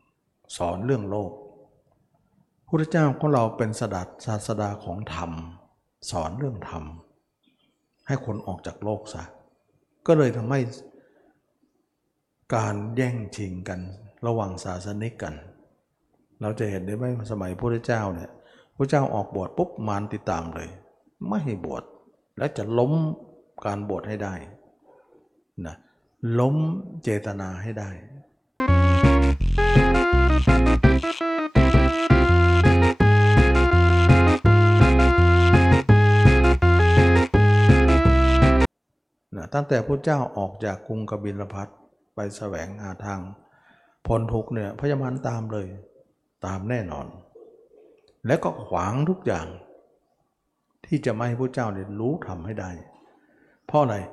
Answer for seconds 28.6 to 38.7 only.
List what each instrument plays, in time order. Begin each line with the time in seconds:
28.67 analog synth bass F2, transistor combo organ C#4, long guiro
29.03 analog synth bass C#2, clean electric guitar C#4 F4 A#4, high conga, short guiro
29.22 short guiro
29.40 analog synth bass F1, long guiro
29.58 transistor combo organ G#4
29.75 clean electric guitar C4 F4 G#4, high conga, short guiro
29.94 transistor combo organ F4, short guiro
30.13 analog synth bass C2, long guiro
30.30 transistor combo organ D#4
30.47 analog synth bass A#1, clean electric guitar C4 F4 G#4, transistor combo organ F4, high conga, short guiro
30.66 transistor combo organ D#4, short guiro
30.83 analog synth bass C2, clean electric guitar C4 E4 G4, transistor combo organ G4, high conga, long guiro
31.03 transistor combo organ E4
31.21 transistor combo organ E4
31.39 transistor combo organ D#4
31.55 analog synth bass C2, clean electric guitar C4 E4 G4, transistor combo organ E4, high conga, long guiro
31.74 analog synth bass C2, clean electric guitar C4 E4 G4, high conga, long guiro
32.10 analog synth bass C2, clean electric guitar C4 E4 G4, transistor combo organ F4, high conga, long guiro
32.28 analog synth bass F2, long guiro
32.64 clean electric guitar C4 F4 G#4, transistor combo organ G#4, high conga, short guiro
32.82 transistor combo organ A#4, short guiro
33.00 analog synth bass G#2, transistor combo organ G#4, low conga, long guiro
33.37 analog synth bass C2, clean electric guitar C4 F4 G#4, high conga, low conga, short guiro
33.55 transistor combo organ F4, short guiro
33.71 analog synth bass F2, transistor combo organ F4, long guiro
33.90 transistor combo organ F4
34.09 clean electric guitar C4 F4 G#4, transistor combo organ F4, high conga, short guiro
34.27 transistor combo organ D#4, short guiro
34.44 analog synth bass G#2, transistor combo organ F4, low conga, long guiro
34.80 analog synth bass C2, clean electric guitar C4 F4 G#4, transistor combo organ F4, high conga, short guiro
34.99 transistor combo organ F4, short guiro
35.17 analog synth bass F2, long guiro
35.53 clean electric guitar C4 F4 G#4, transistor combo organ G#4, high conga, short guiro
35.71 transistor combo organ A#4, high conga, short guiro
35.89 analog synth bass G#2, transistor combo organ G#4, low conga, long guiro
36.25 analog synth bass C2, clean electric guitar C4 F4 G#4, high conga, low conga, short guiro
36.44 transistor combo organ F4, short guiro
36.62 analog synth bass F2, transistor combo organ F4, long guiro
36.79 transistor combo organ G#4
36.97 clean electric guitar C4 F4 G#4, high conga, short guiro
37.15 transistor combo organ A#4, short guiro
37.34 analog synth bass G#2, transistor combo organ G#4, low conga, long guiro
37.69 analog synth bass C#2, clean electric guitar C4 F4 G#4, high conga, short guiro
37.88 transistor combo organ E4, short guiro
38.05 analog synth bass C2, low conga, long guiro
38.42 clean electric guitar C4 E4 G4, high conga, short guiro
38.60 transistor combo organ A#4, short guiro